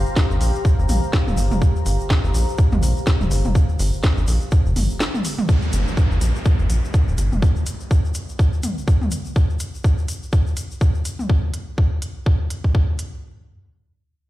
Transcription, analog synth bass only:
0.31 G1
0.41 A#1
0.79 G1
0.89 A#1
1.27 D1
1.37 G1
1.51 F1
1.86 G1
2.24 G1
2.34 A#1
2.72 G1
2.83 A#1
3.21 D1
3.31 G1
3.45 F1
3.80 G1
4.17 G1
4.28 A#1
4.66 F1
4.76 G1
5.73 G1
6.11 G1
6.21 A#1
6.59 G1
6.70 A#1
7.08 D1
7.18 G1
7.32 F1

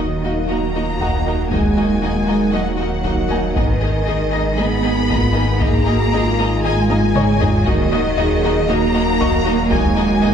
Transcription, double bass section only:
0.00 D#2
0.50 D#2
1.01 D#2
1.52 D#2
2.02 D#2
2.54 D#2
3.05 D#2
3.56 G#1
4.08 G#1
4.59 G#1
5.10 G#1
5.62 G#1
6.13 G#1
6.65 G#1
7.16 G#1
7.67 D#2
8.19 D#2
8.70 D#2
9.20 D#2
9.72 D#2
10.23 D#2

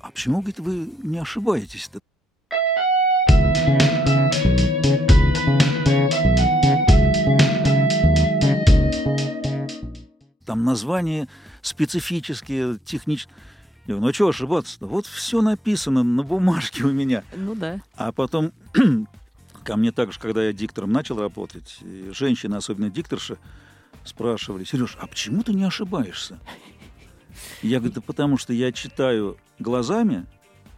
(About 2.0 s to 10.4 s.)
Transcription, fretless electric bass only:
3.29 C#2
3.67 C#3
4.06 C#3
4.45 B1
4.84 C#3
5.09 C#2
5.47 C#3
5.86 C#3
6.25 B1
6.63 C#3
6.88 C#2
7.27 C#3
7.65 C#3
8.03 D#2
8.42 C#3
8.67 C#2
9.06 C#3
9.44 C#3
9.83 A#1
10.21 C#3

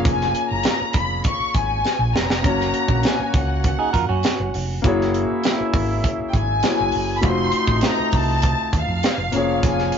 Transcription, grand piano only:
Already playing: A#3 C#4 F4 G#4 C#5
2.42 A#3 C#4
2.47 F#4 C#5
4.82 A#3 E4 F#4
4.86 G#4 C#5
6.63 A#3 E4 F#4 G#4 C#5
7.21 A3 D#4 F4
7.26 F#4 C5
9.32 F3 A#3 C#4
9.36 G#4 C#5

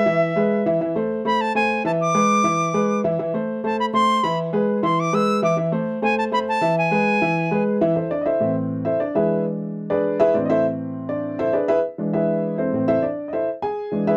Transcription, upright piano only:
0.06 E3 E4 E5
0.36 G#3 G#4 B4
0.66 E3 E4 E5
0.81 E3 E4 E5
0.96 A3 A4 C5
1.25 A3 A4 C5
1.55 A3 A4 C5
1.84 E3 E4 E5
2.14 G#3 G#4 B4
2.44 E3 E4 E5
2.74 G#3 G#4 B4
3.04 E3 E4 E5
3.19 E3 E4 E5
3.34 A3 A4 C5
3.64 A3 A4 C5
3.93 A3 A4 C5
4.23 E3 E4 E5
4.53 G#3 G#4 B4
4.83 E3 E4 E5
5.13 G#3 G#4 B4
5.42 E3 E4 E5
5.57 E3 E4 E5
5.72 A3 A4 C5
6.02 A3 A4 C5
6.32 A3 A4 C5
6.61 E3 E4 E5
6.91 G#3 G#4 B4
7.22 E3 E4 E5
7.51 G#3 G#4 B4
7.81 E3 E4 E5
7.96 E4 A4 C5 E5
8.11 D4 D5
8.21 D#5
8.26 E4 A4 C5 E5
8.40 A2 E3 C4
8.85 E4 A4 C5 E5
9.00 D4 D5
9.15 E3 G#3 D4 E4 G#4 B4 E5
9.90 D4 G#4 B4 D5
10.20 E4 G#4 B4 E5
10.34 A2 E3 C4 D4 D5
10.45 D#5
10.50 E4 A4 C5 E5
11.09 D4 D5
11.39 E4 A4 C5 E5
11.53 D4 G#4 B4 D5
11.68 E4 G#4 B4 E5
11.98 E3 G#3 D4
12.13 E4 G#4 B4 E5
12.58 C4 E4 A4 C5
12.73 A2 E3 C4
12.88 E4 A4 C5 E5
13.02 D4 D5
13.28 D#5
13.33 E4 A4 C5 E5
13.62 G#4 G#5
13.91 E3 G#3 D4
14.07 E4 G#4 B4 E5

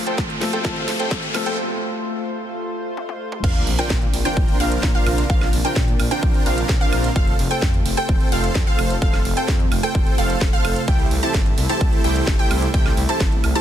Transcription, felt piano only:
Already playing: F3 A3 C4 A4
0.40 F3 A3 C4 A4
0.64 F3 A3 C4 A4
1.33 F3 A3 C4 A4

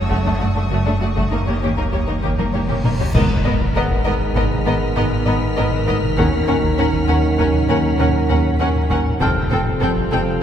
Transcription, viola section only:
0.11 A3
0.26 A3
0.42 A3
0.57 A3
0.73 A3
0.87 A3
1.03 A3
1.18 A3
1.33 A#3
1.49 A#3
1.64 A#3
1.79 A#3
1.94 A#3
2.10 A#3
2.25 A#3
2.39 A#3
2.55 A#3
2.70 A#3
2.85 A#3
3.00 A#3
3.15 B3
3.45 B3
3.76 B3
4.06 B3
4.35 B3
4.66 B3
4.96 B3
5.27 B3
5.57 B3
5.86 B3
6.17 C#4
6.47 C#4
6.78 C#4
7.07 C#4
7.38 C#4
7.69 C#4
7.99 C#4
8.30 C#4
8.60 C#4
8.90 C#4
9.21 C4
9.51 C4
9.82 C4
10.12 C4

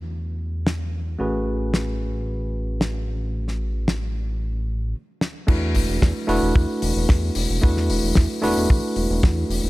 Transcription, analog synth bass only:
Already playing: E2
1.20 A1
5.48 E2
5.76 E1
5.89 E1
6.02 E2
6.29 E1
6.43 E1
6.55 E2
6.83 E1
6.97 E1
7.10 E2
7.36 E1
7.50 E1
7.63 E2
7.89 E1
8.03 E1
8.17 E2
8.43 E1
8.57 E1
8.70 E2
8.97 E1
9.11 E1
9.23 E2
9.50 E1
9.64 E1

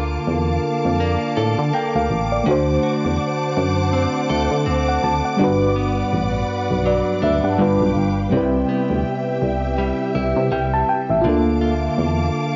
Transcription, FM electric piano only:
Already playing: D4 F4 A4 A#4
1.74 G5
1.96 F5
2.32 D5
2.44 A3 D4
2.49 F#4 C5
4.88 F#5
5.04 A5
5.25 F#5
5.37 G3 D4
5.41 F#4 B4
6.87 D5
7.23 E5
7.45 F#5
7.58 G3 D4 F4 B4
8.30 G3 C4
8.35 E4 B4
10.52 G5
10.74 A5
10.89 G5
11.10 E5
11.22 A#3 F4
11.27 D4 A4

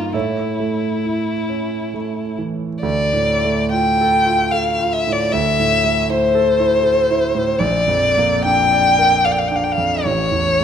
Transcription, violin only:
Already playing: F4
0.13 E4
2.82 D5
3.72 G5
4.52 F5
4.93 E5
5.12 D5
5.32 E5
6.09 C5
7.59 D5
8.45 G5
9.24 F5
9.32 G5
9.39 F5
9.48 G5
9.56 F5
9.64 G5
9.72 F5
10.04 C#5

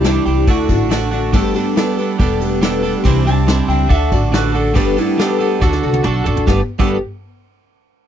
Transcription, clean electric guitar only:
0.03 E3 G3 D4 G4
0.26 G3 D4 G4
0.47 D3 A3 D4 F#4
0.89 D3 A3 D4 F#4
1.11 A3 D4 F#4
1.33 G3 B3 D4 A4
1.55 B3 D4 A4
1.76 G3 B3 D4 A4
1.97 B3 D4 A4
2.19 G3 B3 D4 A4
2.62 G3 B3 D4 A4
2.83 B3 D4 A4
3.04 C3 G3 C4 D4 E4
3.25 C4 D4 E4
3.47 G3 C4 D4 E4
3.68 C4 D4 E4
3.88 D3 D4 F#4 A4
4.32 D3 D4 F#4 A4
4.52 D4 F#4 A4
4.74 G3 B3 D4 A4
4.97 B3 D4 A4
5.18 G3 B3 D4 A4
5.39 B3 D4 A4
5.60 D3 D4 F#4 A4
6.03 D3 D4 F#4 A4
6.24 D4 F#4 A4
6.47 G3 B3 D4 A4
6.79 G3 B3 D4 A4

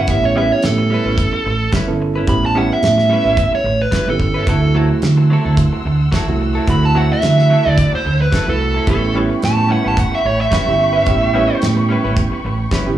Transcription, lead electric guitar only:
0.00 F#5
0.10 E5
0.25 C#5
0.38 E5
0.52 C#5
0.65 A4
2.29 B5
2.46 A5
2.58 F#5
2.73 E5
3.55 C#5
3.82 B4
4.10 A4
4.50 A4
6.70 B5
6.85 A5
6.98 F#5
7.13 E5
7.70 D5
7.95 C5
8.22 B4
8.49 A4
8.90 A4
9.45 A5
9.72 F#5
9.88 A5
10.00 F#5
10.15 E5
10.26 C#5
10.41 E5
10.53 E5

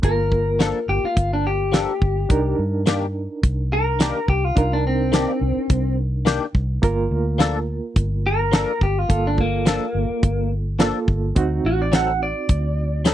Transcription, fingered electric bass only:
0.03 G1
0.88 G1
1.04 muted fingered electric bass stroke
1.17 G1
2.02 G1
2.30 C2
2.59 G2
3.43 C2
4.28 C2
4.57 C2
5.41 C2
5.70 C2
6.55 C2
6.83 G1
7.11 D2
7.96 G1
8.81 G1
9.10 G1
9.95 G1
10.23 G1
11.08 G1
11.36 D2
11.64 A1
12.49 D2

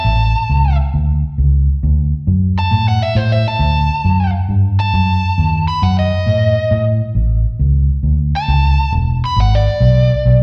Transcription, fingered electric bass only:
0.05 A1
0.49 C#2
0.94 D2
1.38 C#2
1.83 D2
2.27 F#2
2.71 A2
3.15 A2
3.59 D2
4.05 F#2
4.49 G2
4.94 F#2
5.38 D#2
5.82 F#2
6.26 A2
6.71 A2
7.15 A1
7.59 C#2
8.03 D2
8.48 C#2
8.92 E1
9.36 G#1
9.80 B1
10.25 B1

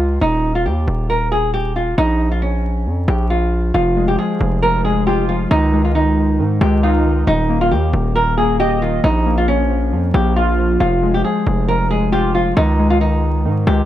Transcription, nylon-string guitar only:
Already playing: F4
0.21 D#4
0.55 F4
0.66 G4
1.10 A#4
1.32 G#4
1.54 G4
1.76 F4
1.98 D#4
2.31 F4
2.42 C#4
3.08 G4
3.30 F4
3.74 F4
4.08 G4
4.18 G#4
4.62 A#4
4.85 G#4
5.07 G4
5.29 F4
5.51 D#4
5.85 F4
5.95 D#4
6.61 G4
6.83 F4
7.27 D#4
7.61 F4
7.71 G4
8.15 A#4
8.38 G#4
8.60 G4
8.82 F4
9.04 D#4
9.38 F4
9.48 C#4
10.14 G4
10.36 F4
10.80 F4
11.14 G4
11.24 G#4
11.68 A#4
11.91 G#4
12.12 G4
12.35 F4
12.57 D#4
12.90 F4
13.01 D#4
13.67 G4

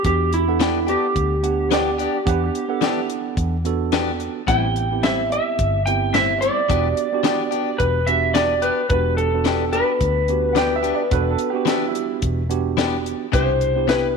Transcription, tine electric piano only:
0.05 B3 D4 F#4 G4
0.48 B3 D4 A4 F#5
1.43 B3 D4 G4 F#5
2.25 B3 D4 G4 F#5
2.69 B3 D4 A4 F#5
3.65 B3 D4 F#4 A4
4.48 B3 C4 E4 G4
4.91 B3 C4 E4 G4
5.86 B3 C4 E4 G4
6.69 B3 D4 F#4 G4
7.12 B3 D4 F#4 G4
8.07 B3 D4 F#4 G4
8.91 B3 D4 F#4 G4
9.34 B3 D4 F#4 A4
10.29 B3 D4 F#4 G4
11.11 B3 D4 F#4 A4
11.54 B3 D4 F#4 G4
12.49 B3 D4 F#4 G4
13.33 B2 D4 E4 G4
13.75 B3 D4 E4 G4

